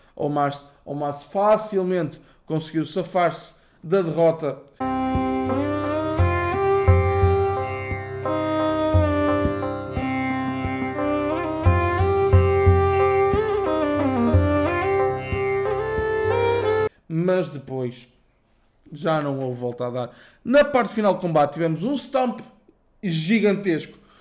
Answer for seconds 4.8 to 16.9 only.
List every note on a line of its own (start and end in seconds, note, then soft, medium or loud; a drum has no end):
4.80 8.67 C2 soft
4.80 5.43 G2 medium
4.80 6.02 C3 medium
4.80 5.51 C4 medium
4.80 tabla na medium
5.15 tabla ke medium
5.43 6.89 G2 medium
5.49 5.86 D4 medium
5.49 tabla na medium
5.84 6.20 D#4 medium
5.84 tabla na soft
6.02 6.63 C3 medium
6.18 6.54 F4 medium
6.18 tabla na medium
6.18 tabla ge medium
6.53 6.86 G4 medium
6.53 tabla te medium
6.63 7.49 C3 medium
6.87 9.27 G2 medium
6.87 7.87 G4 medium
6.87 tabla na medium
6.87 tabla ge medium
7.22 tabla ge medium
7.49 8.09 C3 medium
7.57 tabla na medium
7.91 tabla ke medium
8.09 9.87 C3 medium
8.25 8.93 D#4 medium
8.25 tabla na medium
8.60 tabla na medium
8.68 11.02 C2 medium
8.93 9.04 D#4 medium
8.93 tabla tin medium
8.93 tabla ge medium
9.04 9.62 D4 medium
9.27 11.61 G2 medium
9.27 tabla na medium
9.45 tabla ke medium
9.62 tabla na medium
9.87 10.44 C3 medium
9.96 10.94 C4 medium
9.96 tabla ke medium
10.30 tabla te medium
10.44 12.20 C3 medium
10.48 tabla te medium
10.65 tabla ke medium
10.82 tabla te medium
10.97 11.32 D4 medium
10.97 tabla na medium
11.03 13.37 C2 medium
11.30 11.39 D#4 medium
11.30 tabla na medium
11.37 11.46 F4 medium
11.44 11.66 D#4 medium
11.61 13.94 G2 medium
11.61 12.00 F4 loud
11.66 tabla na medium
11.66 tabla ge medium
11.99 12.31 G4 loud
11.99 tabla ge medium
12.20 12.78 C3 medium
12.31 13.34 G4 loud
12.31 tabla na loud
12.31 tabla ge medium
12.66 tabla ge medium
12.78 14.52 C3 medium
13.00 tabla na medium
13.32 13.51 A4 medium
13.32 tabla ke medium
13.37 15.66 C2 medium
13.49 13.55 G4 medium
13.54 13.67 G4 medium
13.54 13.59 A4 medium
13.66 13.84 D#4 loud
13.66 tabla na medium
13.82 14.01 D4 medium
13.94 16.23 G2 medium
14.00 14.18 C4 medium
14.00 tabla na medium
14.17 14.29 A#3 medium
14.27 14.35 D#4 medium
14.33 14.68 D4 medium
14.33 tabla tin medium
14.33 tabla ge medium
14.52 15.08 C3 medium
14.66 14.84 F4 loud
14.66 tabla na medium
14.83 14.99 G4 medium
14.99 tabla na medium
15.08 16.80 C3 medium
15.32 15.68 G4 medium
15.32 tabla ke medium
15.65 16.87 C2 medium
15.65 15.73 A4 medium
15.65 tabla na medium
15.71 15.81 G4 medium
15.79 16.34 A4 medium
15.98 tabla ke medium
16.23 16.87 G2 medium
16.30 16.64 A#4 loud
16.30 tabla na medium
16.63 16.87 A4 medium
16.63 tabla na medium
16.80 16.87 C3 medium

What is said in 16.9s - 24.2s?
mas depois já não houve volta a dar. Na parte final do combate tivemos um stomp gigantesco